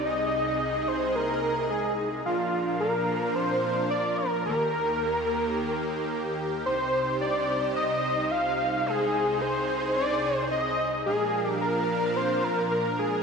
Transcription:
Already playing: C2 C3 D#4
0.05 G#4 D#5
0.88 C5
1.15 A#4
1.70 G#4
2.25 A#2 F3 D4 F4 A#4 F5
2.80 A#4
3.36 C5
3.91 D5
4.18 A#4
4.46 D#2 D#3 A#3 G4 A#4
6.66 C2 C3 D#4 C5
7.21 D5
7.76 D#5
8.31 F5
8.86 C3 G#4 C5
9.41 C5
9.96 D5
10.36 C5
10.51 D#5
11.06 A#2 F3 D4 G#4 A#4 F5
11.43 G4
11.61 A#4
12.16 C5
12.44 A#4
12.71 A#4
12.99 G#4

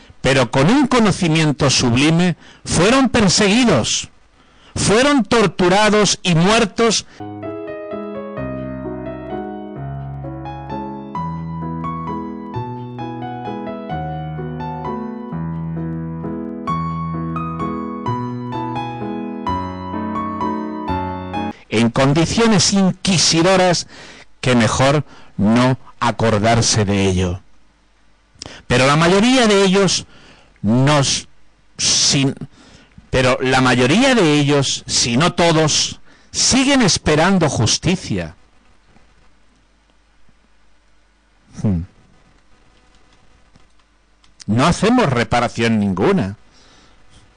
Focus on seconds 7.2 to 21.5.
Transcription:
Already playing: G#2 F#5
7.43 E4 G#4 E5
7.67 D#5
7.91 G#3 E4 G#4 E5
8.15 C#5
8.37 C2 D#5
8.84 D#4 F#4
9.06 E5
9.30 G#3 D#4 F#4 F#5
9.76 C#2
10.24 C#4 E4
10.45 G#5
10.70 G#3 C#4 E4 A5
11.15 E2 B5
11.62 B3 E4
11.84 C#6
12.07 G#3 B3 E4 B5
12.54 B2 A5
12.98 B3 E4 G#5
13.22 F#5
13.45 G#3 B3 E4 G#5
13.67 E5
13.89 D#2 F#5
14.38 B3 F#4
14.60 A5
14.85 A3 B3 F#4 B5
15.32 E2
15.76 B3 E4
16.23 G#3 B3 E4
16.67 E2 C#6
17.14 B3 E4
17.36 D#6
17.59 G#3 B3 E4 C#6
18.06 B2 B5
18.52 B3 E4 A5
18.76 G#5
19.01 G#3 B3 E4
19.47 F#2 B5
19.93 A3 D#4
20.15 C#6
20.41 F#3 A3 D#4 B5
20.88 F#2 A5
21.33 A3 D#4 G#5

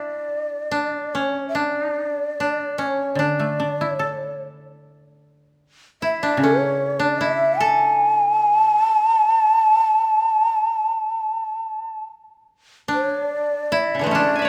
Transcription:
Already playing: D4 E4 D5
0.71 D4
1.14 C#4 C#5
1.48 E5
1.55 D4 D5
2.40 D4
2.78 C#4 D5
2.86 C#5
3.15 D3 D4
3.22 D5
3.39 A3
3.60 D4
3.81 E4
3.92 C#5
3.99 A4
6.02 E4 E5
6.22 D4 D5
6.37 C#3
6.43 C#4 C#5
6.99 D4 D5
7.19 E4 E5
7.60 A4 G#5
8.66 A5
12.88 D4
12.94 C#5
13.23 D5
13.72 E4
13.95 C#3
13.99 D3 E3
14.04 G#3 A3
14.11 C#4 D4
14.17 D5
14.36 E5 G#5
14.42 C#5 D5

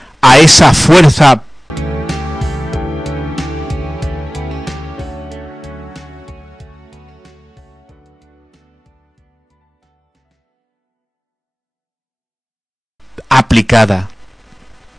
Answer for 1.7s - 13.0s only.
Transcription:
Already playing: D3 E3 A3 C#4 E4 G4 A4 C#5 G5
1.77 D2 C#4, closed hi-hat
2.09 D2 G4, snare, closed hi-hat, tambourine
2.41 C#2 A3, kick, open hi-hat
2.72 D2 D3 E3 E4 G4 A4 C#5 G5, kick, closed hi-hat
3.06 D2 C#4, closed hi-hat
3.38 D2 G4, snare, closed hi-hat, tambourine
3.70 D2 C#4, kick, closed hi-hat
4.02 D2 A3, kick, closed hi-hat
4.35 D2 B3, closed hi-hat
4.51 C#4
4.67 D2 G4, snare, closed hi-hat, tambourine
4.98 D2 D3 F#3 A3 C#4 F#4 A4 C#5 F#5, kick, open hi-hat
5.31 A3, closed hi-hat
5.63 D2 C#4, closed hi-hat
5.96 D2 F#4, snare, closed hi-hat, tambourine
6.28 D2 C#4, kick, closed hi-hat
6.60 D2 A3, kick, closed hi-hat
6.92 D2 B3, closed hi-hat
7.08 C#4
7.25 D2 F#4, snare, closed hi-hat, tambourine
7.56 C#2 A3 C#4 F#4 A4 C#5 F#5, kick, open hi-hat
7.88 D2 D3 F#3 B3 D4 F#4 A4 B4 F#5, kick, closed hi-hat
8.06 closed hi-hat
8.21 D2 D4, closed hi-hat
8.53 D2 A4, snare, closed hi-hat, tambourine
8.86 D2 D4, kick, closed hi-hat
9.18 D2 B3, kick, closed hi-hat
9.50 D2 D4 B5, closed hi-hat
9.61 A5
9.82 D2 A4 F#5, snare, closed hi-hat
10.15 C#2 B3, snare, closed hi-hat
10.25 E5
10.31 snare, closed hi-hat

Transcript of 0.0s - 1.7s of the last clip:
a esa fuerza